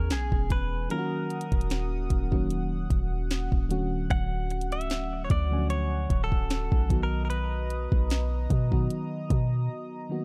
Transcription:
Already playing: 808-style bass E2, fm electric piano E3 G#3 B3 C#4 G#4, clean electric guitar A#4, analog synth pad G#5
0.10 808-style bass B1, clean electric guitar G#4, snare, closed hi-hat
0.32 808-style bass E1, kick
0.50 clean electric guitar B4, kick, closed hi-hat
0.89 fm electric piano D#3 F#3 A#3 C#4 F4, clean electric guitar A#4, analog synth pad F#5 D#6, closed hi-hat
0.98 fm electric piano F#4
1.30 closed hi-hat
1.41 closed hi-hat
1.52 808-style bass D#1, kick, closed hi-hat
1.61 closed hi-hat
1.70 snare, closed hi-hat
2.10 808-style bass D#1, kick, closed hi-hat
2.31 fm electric piano D#3 F#3 A#3 C#4 F#4, kick
2.50 closed hi-hat
2.90 808-style bass D#1, kick, closed hi-hat
3.31 snare, closed hi-hat
3.52 808-style bass D1, kick
3.69 fm electric piano D3 F#3 A3 C#4 F#4, closed hi-hat
4.10 808-style bass D1, clean electric guitar F#5, kick, closed hi-hat
4.50 closed hi-hat
4.61 closed hi-hat
4.72 808-style bass C#1, clean electric guitar E5, closed hi-hat
4.81 closed hi-hat
4.90 snare, closed hi-hat
5.01 808-style bass D1
5.25 clean electric guitar C#5
5.30 808-style bass D2, clean electric guitar D5, kick, closed hi-hat
5.51 fm electric piano D3 F3 A3 C#4 G#5
5.58 fm electric piano F#3
5.70 clean electric guitar C#5, closed hi-hat
6.10 808-style bass D1, kick, closed hi-hat
6.24 clean electric guitar A4
6.32 kick
6.50 snare, closed hi-hat
6.72 808-style bass B1, kick
6.89 fm electric piano D#3 F#3 B3 F#4, analog synth pad D#5 A#5 D#6, kick, closed hi-hat
7.03 clean electric guitar A#4
7.25 clean electric guitar A#4
7.30 clean electric guitar B4, closed hi-hat
7.70 closed hi-hat
7.92 808-style bass B1, kick
8.10 snare, closed hi-hat
8.50 808-style bass B2, kick, closed hi-hat
8.71 fm electric piano D#3 F#3 B3 F#4, kick
8.90 closed hi-hat
9.30 808-style bass B2, kick, closed hi-hat
10.09 fm electric piano D#3 F#3 A#3 B3 F#4

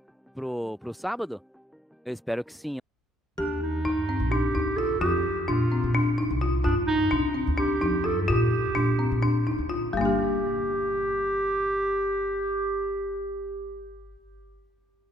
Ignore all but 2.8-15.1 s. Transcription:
3.38 upright bass D#2, clarinet D4, marimba G4
3.62 clarinet D#4
3.85 upright bass G2, marimba D#4
4.09 marimba C4
4.20 upright bass A#1
4.31 marimba D4, clarinet G4
4.55 upright bass D2, marimba D#4
4.77 marimba F4, clarinet A4
4.90 upright bass D#2
5.00 upright bass F2, marimba F4, clarinet G4
5.41 clarinet G4
5.48 upright bass A#2, marimba D4, clarinet F4
5.72 marimba C4
5.84 upright bass A#2
5.94 marimba D4
6.18 marimba D#4
6.30 upright bass C2
6.41 marimba F4
6.64 upright bass G2, clarinet D4, marimba F4
6.87 clarinet D#4
7.11 upright bass C3, marimba D4
7.34 marimba C4
7.47 upright bass D2
7.57 marimba D4, clarinet G4
7.81 upright bass F2, marimba D#4
8.04 marimba F4, clarinet A4
8.17 upright bass G2
8.22 clarinet A4
8.28 upright bass A#2, marimba F4, clarinet G4
8.75 upright bass A#2, marimba D4
8.99 marimba C4
9.12 upright bass A#2
9.22 marimba D4
9.47 marimba D#4
9.58 upright bass D2
9.69 marimba F4
9.93 upright bass G1, marimba G3, clarinet G4
9.97 marimba A#3 D4
10.05 marimba G4

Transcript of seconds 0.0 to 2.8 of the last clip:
pro, pro sábado? Eu espero que sim.